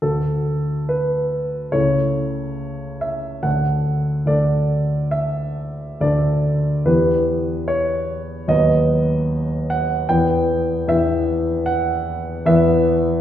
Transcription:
X:1
M:4/4
L:1/8
Q:1/4=72
K:D
V:1 name="Grand piano"
A2 B2 c3 e | f2 d2 e2 d2 | B2 c2 ^d3 f | g2 e2 f2 e2 |]
V:2 name="Grand piano"
[D,,A,F]4 [C,,A,EA]4 | [D,,A,DA]2 [D,,A,DA]4 [D,,A,DA]2 | [E,,E,B,G]4 [^D,,F,B,B]4 | [E,,E,B,B]2 [E,,E,B,B]4 [E,,E,B,B]2 |]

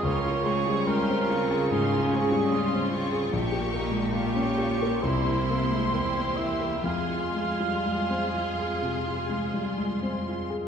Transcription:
X:1
M:4/4
L:1/16
Q:1/4=68
K:Fm
V:1 name="Violin section"
c'2 d'2 c'2 d'2 c'2 d'2 c'2 d'2 | d'4 d'4 c'8 | c'12- c'3 z |]
V:2 name="Cor anglais"
d4 B4 A6 z2 | z4 G4 c6 =e2 | f12 z4 |]
V:3 name="Violin section"
B2 A2 G2 F2 E2 D2 F2 F2 | G2 E2 F4 =E4 G4 | A12- A2 z2 |]
V:4 name="Viola section"
[DF]2 [CA]2 [DF]2 [CA]2 [DF]2 [CA]2 [DF]2 [CA]2 | [B,G]4 [B,G]4 [B,=E]8 | [A,F]12- [A,F]3 z |]
V:5 name="Grand piano"
D,, F A, G, A, C F A A,, F A, G, A, C F A | B,,, G B, A, B, D G B C,, =E B, A, B, C E B | F,, F A, G, A, C F A C, F A, G, A, C F A |]
V:6 name="Cello section" clef=bass
D,16 | B,,8 C,4 =E,,4 | F,,12- F,,3 z |]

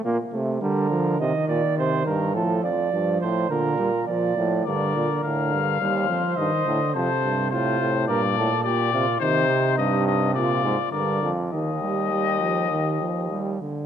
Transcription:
X:1
M:4/4
L:1/8
Q:1/4=104
K:Gm
V:1 name="Trumpet"
z8 | z8 | d2 f4 e2 | c2 c2 d2 d2 |
[K:Eb] c2 e e d2 d z | e6- e z |]
V:2 name="Flugelhorn"
z2 B2 e d c B | A d2 c B2 d2 | B4 c4 | A2 F2 B A G F |
[K:Eb] E4 F2 B z | G6- G z |]
V:3 name="Trombone" clef=bass
B, A, G, F, E,4 | F, z F,2 D, G, F, F, | D,2 D,2 G, F, E, D, | C,4 B,,4 |
[K:Eb] E, C,4- C, D, z | E, G, G, F, E, F, G, D, |]
V:4 name="Euphonium" clef=bass
B,, C, D,2 C, B,, C, G,, | A,, F,, G,, A,, B,,2 B,, A,, | G,, B,, A,, G,, E,, F,, G,, A,, | F,, G,, A,, A,, G,, A,, B,, C, |
[K:Eb] C,2 G,,2 B,, A,, G,, F,, | E,,6- E,, z |]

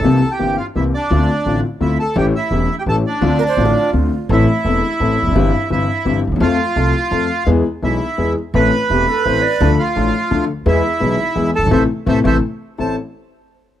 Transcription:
X:1
M:3/4
L:1/16
Q:1/4=170
K:Dm
V:1 name="Bandoneon"
[Aa]3 [Gg]3 [Ff]2 [Ee]2 [Dd]2- | [Dd]6 z2 [Ee]2 [Aa]2 | [Gg]2 [Ee]4- [Ee] [Gg] [Aa]2 [Dd]2- | [Dd]8 z4 |
[K:Am] [Ee]12- | [Ee]4 [Ee]6 z2 | [Ff]12 | z4 [Ee]6 z2 |
[Bb]12- | [Bb]2 [Ff]8 z2 | [Ee]8- [Ee]2 [Aa]2 | [Ace]2 z2 [Ace]2 [Ace]2 z4 |
a2 z8 z2 |]
V:2 name="Flute"
z12 | z12 | z12 | z2 B c2 F6- F |
[K:Am] z12 | z12 | z12 | z12 |
z4 G2 A2 c2 d2- | d z8 z3 | z12 | z12 |
c2 z8 z2 |]
V:3 name="Grand piano" clef=bass
[C,,C,E,B,CG]2 z2 [G,,,G,,E,B,CG]2 z2 [C,,C,E,B,CG]2 z2 | [D,,D,A,CF]2 z2 [A,,,A,,D,A,CF]2 z2 [D,,D,A,CF]2 z2 | [A,,,A,,E,A,^CG]2 z2 [E,,,E,,E,A,CG]2 z2 [A,,,A,,E,A,CG]2 z2 | [D,,D,A,CF]2 z2 [A,,,A,,D,A,CF]2 z2 [D,,D,A,CF]2 z2 |
[K:Am] [A,,,A,,E,A,CA]2 z2 [E,,,E,,E,A,CA]2 z2 [A,,,A,,E,A,CA]2 z/2 E,,/2 F,,/2 ^F,,/2 | [G,,,G,,E,G,CG]2 z2 [G,,,G,,E,G,CG]2 z2 [G,,,G,,E,G,CG]2 z/2 D,,/2 ^D,,/2 E,,/2 | [F,,F,A,CA]2 z2 [C,,C,F,A,CA]2 z2 [F,,F,A,CA]2 z2 | [E,,E,^G,B,^G]2 z2 [B,,,B,,E,G,B,G]2 z2 [E,,E,G,B,G]2 z2 |
[A,,,A,,E,A,CA]2 z2 [E,,,E,,E,A,CA]2 z2 [A,,,A,,E,A,CA]2 z2 | [D,,D,F,A,DA]2 z2 [A,,,A,,F,A,DA]2 z2 [D,,D,F,A,DA]2 z2 | [E,,E,^G,B,^G]2 z2 [B,,,B,,E,G,B,G]2 z2 [E,,E,G,B,G]2 z/2 ^F,,,/2 =G,,,/2 ^G,,,/2 | [C,E,A,]2 z2 [C,E,A,]2 [C,E,A,]2 z4 |
[A,,,CEA]2 z8 z2 |]
V:4 name="Upright bass" clef=bass
C,,3/2 z2 z/2 G,,,3/2 z2 z/2 C,,3/2 z2 z/2 | D,,3/2 z2 z/2 A,,,3/2 z2 z/2 D,,3/2 z2 z/2 | A,,,3/2 z2 z/2 E,,,3/2 z2 z/2 A,,,3/2 z2 z/2 | D,,3/2 z2 z/2 A,,,3/2 z2 z/2 D,,3/2 z2 z/2 |
[K:Am] A,,,3/2 z2 z/2 E,,,3/2 z2 z/2 A,,,3/2 z E,,,/2 F,,,/2 ^F,,,/2 | G,,,3/2 z2 z/2 G,,,3/2 z2 z/2 G,,,3/2 z D,,/2 ^D,,/2 E,,/2 | F,,3/2 z2 z/2 C,,3/2 z2 z/2 F,,3/2 z2 z/2 | E,,3/2 z2 z/2 B,,,3/2 z2 z/2 E,,3/2 z2 z/2 |
A,,,3/2 z2 z/2 E,,,3/2 z2 z/2 A,,,3/2 z2 z/2 | D,,3/2 z2 z/2 A,,,3/2 z2 z/2 D,,3/2 z2 z/2 | E,,3/2 z2 z/2 B,,,3/2 z2 z/2 E,,3/2 z ^F,,,/2 G,,,/2 ^G,,,/2 | A,,,3/2 z2 z/2 A,,,3/2 z/2 A,,,3/2 z4 z/2 |
A,,,2 z8 z2 |]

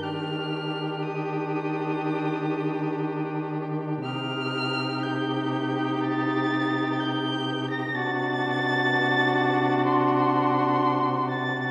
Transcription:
X:1
M:4/4
L:1/16
Q:1/4=61
K:Eblyd
V:1 name="Violin"
f'4 e'8- e'2 z2 | f'4 g'4 a'4 g'3 b' | a'8 c'6 a'2 |]
V:2 name="Violin"
G16 | G16 | ^F16 |]
V:3 name="Viola"
D16 | E16 | D16 |]
V:4 name="Cello" clef=bass
E,16 | C,16 | C,16 |]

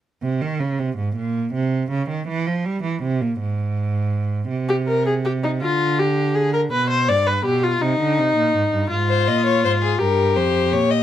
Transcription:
X:1
M:6/8
L:1/16
Q:3/8=54
K:Cphr
V:1 name="Violin"
z12 | z12 | z12 | z12 |
z c e d c A B2 c2 d e |]
V:2 name="Viola"
z12 | z12 | z G B A G E F2 G2 A B | =B c =d B G F E6 |
F6 G6 |]
V:3 name="Cello" clef=bass
z C, E, D, C, A,, B,,2 C,2 D, E, | =E, F, G, E, C, B,, A,,6 | C,6 =D,6 | =B,,2 G,,2 B,,2 C, =D, C, _B,, A,, G,, |
A,,2 B,,2 A,,2 G,,2 F,,2 B,,2 |]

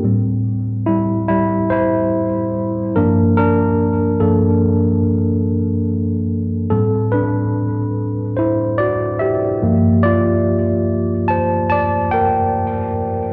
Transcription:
X:1
M:4/4
L:1/8
Q:"Swing 16ths" 1/4=72
K:G
V:1 name="Tine electric piano"
z2 [G,E] [G,E] [Ec]3 [D_B] | [D_B]2 [DA]2 z4 | A [DB]3 [Ec] [Fd] [Ge]2 | [=Fd]3 [ca] [da] [_Bg]2 z |]
V:2 name="Tine electric piano" clef=bass
[A,,G,C]6- [A,,G,C] [G,,=F,_B,] | z2 [G,,=F,_B,] z4 z | [A,,G,C] z6 [G,,=F,_B,]- | [G,,=F,_B,]2 z6 |]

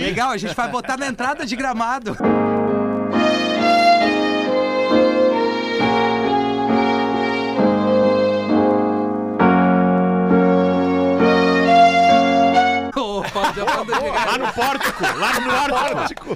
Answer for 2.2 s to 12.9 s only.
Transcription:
X:1
M:4/4
L:1/8
Q:1/4=67
K:Gblyd
V:1 name="Violin section"
z2 e f e c2 B- | B A B B c3 z | z2 d2 e f2 g |]
V:2 name="Steel-string acoustic guitar"
[A,,E,B,CEA] [B,CEA] [B,CEA] [B,CEA]2 [B,CEA] [B,CEA]2 | [B,DGA] [DGA] [B,DGA] [DGA] [A,,E,B,CEA] [B,CEA] [B,CEA]2 | [G,DGB]2 [G,DGB] [DGB] [G,DGB]2 [G,DGB] [DGB] |]
V:3 name="Grand piano"
[B,CEA]2 [B,CEF]2 [B,CEA]2 [B,CEF]2 | [B,DGA]2 [B,DGA]2 [B,CEA]2 [B,CEGA]2 | [B,DGB]2 [B,DGB]2 [B,DGB]2 [B,DGd]2 |]
V:4 name="Grand piano" clef=bass
[A,,,A,,]8 | [B,,,B,,]4 [A,,,A,,]4 | [G,,,G,,]8 |]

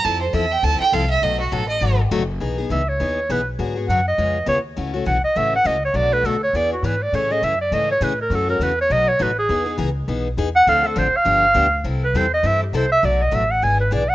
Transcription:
X:1
M:4/4
L:1/8
Q:"Swing" 1/4=203
K:E
V:1 name="Violin"
a =c e =g a g =f e | d F A d2 z3 | z8 | z8 |
z8 | z8 | z8 | z8 |
z8 | z8 | z8 | z8 |]
V:2 name="Clarinet"
z8 | z8 | z2 e c3 B z | z2 f d3 c z |
z2 f d e f d c | =d B A c d F B d | c d e =d ^d c B ^A | A ^A B c d c B G- |
G2 z4 z f | =f A =c f4- f | z B =c d e =G c e | =d ^d e f g B =d f |]
V:3 name="Steel-string acoustic guitar"
[=F,=CEA] z [F,CEA] z [F,CEA] z [F,CEA] z | [B,,F,A,DF] z [B,,F,A,DF] z [B,,F,A,DF] z [B,,F,A,DF] z | [E,B,DG] [B,DG] [E,B,DG] z [E,B,DG] z [E,B,DG] z | [=D,F,B,FG] [B,FG] [D,F,B,FG] z [C,G,B,^EG] z [C,G,B,EG] z |
[C,E,A,CF] [A,CF] [C,E,A,CF] z [C,E,A,CF] z [C,E,A,CF] z | [B,,F,A,=DF] [A,DF] [B,,F,A,DF] z [E,B,DG] z [E,B,DG] z | [C,E,A,CG] [A,CG] [C,E,A,CG] z [C,E,A,CG] z [C,E,A,CG] z | [C,E,A,CF] [A,CF] [C,E,A,CF] z [B,,F,A,DF] z [B,,F,A,DF] z |
[E,B,DG] [B,DG] [E,B,DG] z [E,B,DG] z [E,B,DG] z | [=D,=F,=C=DA] [CDA] [D,F,CDA] z [D,F,B,D=G] z [D,F,B,DG] z | [=C,E,=G,=CEA] z [C,E,G,CEA] z [C,E,G,CEA] z [C,E,G,CEA] z | [B,,F,A,=DF] z [B,,F,A,DF] z [E,B,DG] z [E,B,DG] z |]
V:4 name="Upright bass" clef=bass
=F,,2 E,,2 =D,, z =C,,2 | B,,,2 A,,,2 G,,,2 F,,,2 | B,,,2 C,,2 D,,2 B,,,2 | G,,2 F,,2 ^E,,2 D,,2 |
C,,2 B,,, z A,,,2 C,,2 | B,,,2 =D,,2 E,,2 G,,2 | A,,2 F,,2 G,,2 A,,2 | F,,2 E,,2 B,,,2 A,,,2 |
E,,2 C,,2 B,,,2 E,,2 | =D,,2 A,,, z =G,,,2 D,,2 | =C,,2 E,,2 =G,,2 C,,2 | B,,,2 A,,,2 G,,,2 B,,,2 |]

